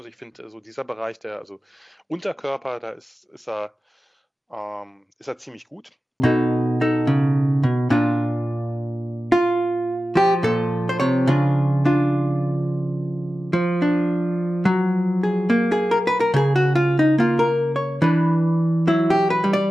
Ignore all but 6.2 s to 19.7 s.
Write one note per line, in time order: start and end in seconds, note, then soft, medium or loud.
6.20 7.62 B2 medium
6.20 7.91 D#5 medium
6.24 6.80 D#4 soft
6.24 6.81 A4 soft
6.81 7.88 D#4 soft
6.81 7.89 A4 soft
7.07 7.64 C#3 medium
7.63 7.90 B2 medium
7.90 10.42 A#2 medium
7.90 11.24 D4 soft
7.90 9.32 F4 soft
9.32 10.43 F4 medium
10.15 13.52 F3 medium
10.15 10.33 G4 medium
10.43 11.00 A#2 medium
10.43 11.28 A4 medium
10.89 10.99 C5 medium
11.00 11.28 C3 medium
11.00 14.64 C#5 medium
11.27 13.53 C#3 medium
11.27 11.84 D4 soft
11.27 11.85 F4 soft
11.85 13.80 D4 soft
11.85 14.62 F4 soft
13.53 15.49 F3 medium
13.82 14.62 D4 soft
14.65 17.99 F#3 medium
15.23 15.71 G#4 soft
15.50 17.17 A#3 medium
15.72 16.03 G#4 medium
15.91 15.97 A#4 medium
16.07 16.20 B4 medium
16.20 16.31 A#4 medium
16.34 17.99 C#3 medium
16.34 16.55 G#4 medium
16.56 16.75 F#4 medium
16.75 16.96 F4 medium
16.99 17.15 D#4 medium
17.18 17.99 A#3 medium
17.18 17.47 F4 medium
17.39 17.71 A#4 medium
17.76 17.99 C#5 soft
18.02 19.71 E3 medium
18.02 18.86 D4 soft
18.02 19.10 B4 soft
18.87 19.43 F#3 soft
18.87 19.15 E4 medium
19.10 19.30 G4 medium
19.30 19.50 B4 medium
19.44 19.70 G3 medium
19.53 19.68 D5 medium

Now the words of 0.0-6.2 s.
Also ich finde, so also dieser Bereich, der, also Unterkörper, da ist, ist er, ähm, ist er ziemlich gut.